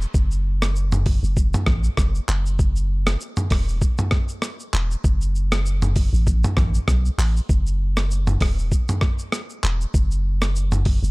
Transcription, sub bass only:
0.14 F#1
1.23 F#1
1.67 A1
1.98 F#1
2.29 F#1
3.51 E1
4.74 E1
5.04 F#1
6.13 A1
6.57 A1
6.88 B1
7.18 A1
7.49 F#1
8.41 E1
9.64 E1
9.94 F#1
11.03 F#1

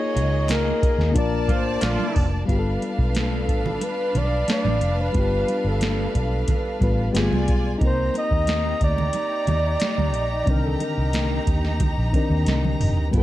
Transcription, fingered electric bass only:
0.16 C#2
0.83 muted fingered electric bass stroke
0.98 D#2
1.16 A#1
1.49 A1
1.82 A#1
2.16 F1
2.49 G1
2.99 B1
3.49 A1
4.15 B1
4.65 A1
4.81 F1
5.15 G1
5.64 G1
6.16 B1
6.81 A1
7.14 G1
7.31 C2
7.49 B1
7.81 C2
8.32 D#2
8.81 D2
9.47 D#2
9.98 D2
10.14 A#1
10.47 C2
10.97 C2
11.47 D#2
11.80 D2
11.98 A#1
12.30 D#2
12.46 C2
12.80 F1
13.14 G1

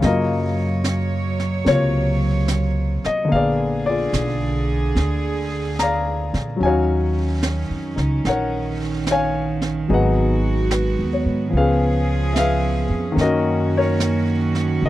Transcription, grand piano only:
0.01 C#3 F#3 A#3
0.05 F4 A#4 D#5
1.65 C3 A#3 A#4 C#5
1.70 F4
3.06 D#5
3.25 D3 A#3
3.32 B3 G#4 D5 F5
3.86 F4 G#4 D5
5.80 D5 F5 A#5
6.56 F#3 C#4
6.63 D#4 F#4 C#5 F5 G#5
7.96 D#4
8.27 A#4 C#5 F#5
9.11 C#5 F5 G#5
9.89 F#3 B3 D#4 G#4
9.93 B4 D#5 F#5
10.72 B4
11.13 C#5
11.50 F3 B3
11.57 C#4 G#4 B4 F5
12.33 E5
12.38 G#4 B4 F5
13.12 D#3 A#3
13.20 C#4 F#4 A#4 D#5
13.77 A#4 C#5
14.86 D#5

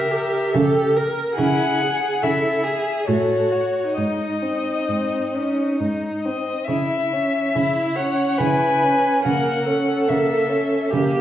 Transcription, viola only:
Already playing: A#4
0.11 G4
0.53 A4
0.97 A#4
1.37 G#4
2.22 A4
2.64 G#4
3.07 F#4
3.96 D#4
7.54 E4
7.96 C#5
8.38 B4
9.23 A#4
9.65 A4
10.91 G4

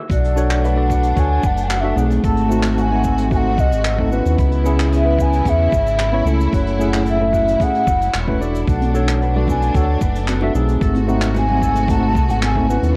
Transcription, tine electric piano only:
0.36 D4 F#4 A4 C#5
0.76 D4 F#4 A4 D5
1.15 D4 F#4 A4 C#5
1.83 D4 F#4 A4 E5
1.96 A3 C4 D#4 G#4
2.49 A3 C4 D#4 F#4
2.90 A3 C4 D#4 G#5
3.30 A3 C4 D#4 F#4
3.98 A3 C4 D#4 A4
4.11 B3 C#4 E4 B4
4.64 B3 C#4 E4 G#4
5.05 B3 C#4 E4 B4
5.45 B3 C#4 E4 G#4
6.12 B3 C#4 E4 C#5
6.26 A3 C#4 E4 A4
6.79 A3 C#4 E4 G#4
7.21 A3 C#4 E4 A4
7.60 A3 C#4 E4 G#4
8.27 A3 C#4 E4 B4
8.40 D4 F#4 A4 D5
8.94 D4 F#4 A4 C#5
9.35 D4 F#4 A4 D5
9.74 D4 F#4 A4 C#5
10.42 D4 F#4 A4 E5
10.55 A3 C4 D#4 G#4
11.07 A3 C4 D#4 F#4
11.49 A3 C4 D#4 G#5
11.88 A3 C4 D#4 F#4
12.55 A3 C4 D#4 A4
12.68 B3 C#4 E4 B4

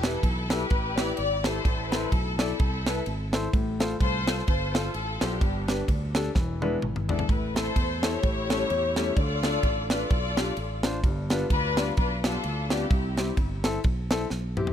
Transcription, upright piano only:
Already playing: E3
0.03 E4 G4 B4
0.50 E4 G4 A4
0.98 E4 G4 B4
1.45 E4 G4 A4
1.65 A2
1.92 E4 A4 C5
2.39 E4 A4 D5
2.86 E4 A4 B4
3.33 E4 A4 C5
3.53 A2
3.80 F4 A4 C5
4.28 F4 A4 C5
4.74 F4 A4 C5
5.21 F4 A4 C5
5.41 G2
5.68 D4 G4 B4
6.15 D4 G4 A4
6.35 E3
6.62 G#3 B3 D4 E4 B4
7.09 G#3 B3 D4 E4 D5
7.29 A2
7.55 C4 E4 A4
8.03 C4 E4 A4
8.22 A2
8.49 G3 A3 C#4 E4 A4
8.96 G3 A3 C#4 E4 G4
9.17 D3
9.43 D4 F4 A4
9.90 D4 F4 B4
10.37 D4 F4 G4
10.84 D4 F4 C5
11.04 G2
11.31 G3 B3 D4 F4 B4
11.77 G3 B3 D4 F4 D5
12.24 G3 B3 D4 F4 G4
12.71 G3 B3 D4 F4 D5
12.91 C3
13.17 C4 E4 G4
13.64 C4 E4 A4
14.11 C4 E4 A4
14.57 C4 E4 G4

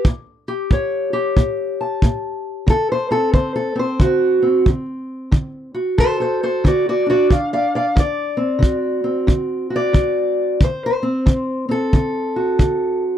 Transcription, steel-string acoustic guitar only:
0.07 A2
0.48 G4
0.71 A2 C#5
1.13 G4
1.37 A2
1.81 A5
2.04 A2
2.66 D3 A4
2.92 C5
3.11 C4 A4
3.34 D3 C5
3.56 A4
3.75 C4 C5
3.99 D3 F#4
4.42 C4
4.68 D3
5.31 D3
5.74 F#4
5.98 D3 A4 C5
6.20 A4 C5
6.43 A4 C5
6.64 D3 F#4 D5
6.89 F#4 D5
7.06 D4 F#4 D5
7.30 D3 D5 F5
7.53 D5 F5
7.75 D5 F5
7.96 D3 D5
8.37 C4
8.59 D3 F#4
9.04 C4
9.27 D3
9.70 F#4
9.76 D5
9.93 D3
10.61 D3 C5
10.86 C5
11.03 C4
11.26 D3
11.69 C4 A4
11.94 D3
12.36 F#4
12.59 D3

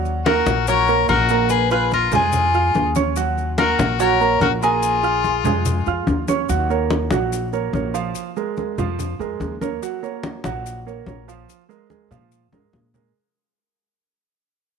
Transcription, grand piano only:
Already playing: F#3 F#4 F#5
0.27 A#3 A#4 A#5
0.69 F#3 F#4 F#5
0.89 A#3 A#4 A#5
1.30 A#3 A#4 A#5
1.71 F4 F5 F6
2.13 G#3 G#4 G#5
2.55 F4 F5 F6
2.96 C#4 C#5 C#6
3.17 F#3 F#4 F#5
3.58 A#3 A#4 A#5
4.00 F#3 F#4 F#5
4.21 A#3 A#4 A#5
4.63 A#3 A#4 A#5
5.03 F4 F5 F6
5.45 G#3 G#4 G#5
5.87 F4 F5 F6
6.28 C#4 C#5 C#6
6.49 F#3 F#4 F#5
6.70 A#3 A#4 C#5
7.12 F#3 F#4 F#5
7.53 A#3 A#4 C#5
7.74 A#3 A#4 C#5
7.94 F3 F4 F5
8.37 G#3 G#4 A#4
8.57 G#3 G#4 A#4
8.78 F3 F4 F5
9.20 G#3 G#4 A#4
9.62 A#3 A#4 C#5
9.82 F#3 F#4 F#5
10.03 A#3 A#4 C#5
10.45 F#3 F#4 F#5
10.87 A#3 A#4 C#5
11.07 A#3 A#4 C#5
11.28 F3 F4 F5
11.69 G#3 G#4 A#4
11.90 G#3 G#4 A#4
12.11 F3 F4 F5
12.52 G#3 G#4 A#4
12.94 G#3 G#4 A#4

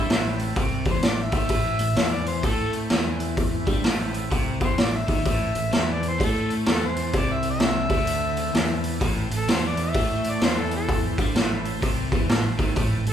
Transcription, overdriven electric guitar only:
0.10 A2
0.56 C3
0.87 E3
1.04 A2
1.33 D#3
1.50 A2
1.80 A2
1.96 E3
2.44 A3
2.91 E3
3.67 G3
3.85 A2
4.31 C3
4.61 E3
4.79 A2
5.08 D#3
5.26 A2
5.55 A2
5.72 E3
6.20 A3
6.67 E3
7.14 C3
7.90 D3
8.54 E3
9.01 A2
9.31 A2
9.48 E3
9.94 A3
10.42 E3
11.19 G3
11.35 A2
11.82 C3
12.13 E3
12.29 A2
12.59 D#3
12.76 A2
13.06 A2

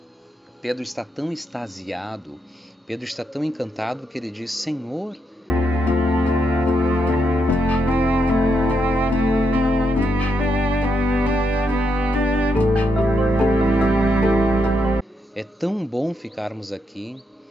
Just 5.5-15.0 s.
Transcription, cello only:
Already playing: D3
5.87 F3
6.28 D3
6.68 F3
7.09 D3
7.48 A3
7.88 C4
8.29 A3
8.71 C4
9.13 A3
9.53 C4
9.97 B3
10.40 D4
10.84 B3
11.26 D4
11.70 B3
12.14 D4
12.56 G3

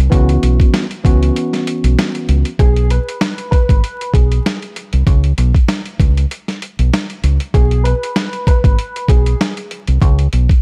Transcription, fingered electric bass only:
0.12 C#2
0.43 B1
1.05 C#2
1.84 B1
2.29 C#2
2.59 B1
3.69 G#1
4.14 B1
4.93 C2
5.07 C#2
5.38 B1
6.00 C#2
6.79 B1
7.24 C#2
7.54 B1
8.64 G#1
9.09 B1
9.88 C2
10.02 C#2
10.33 B1

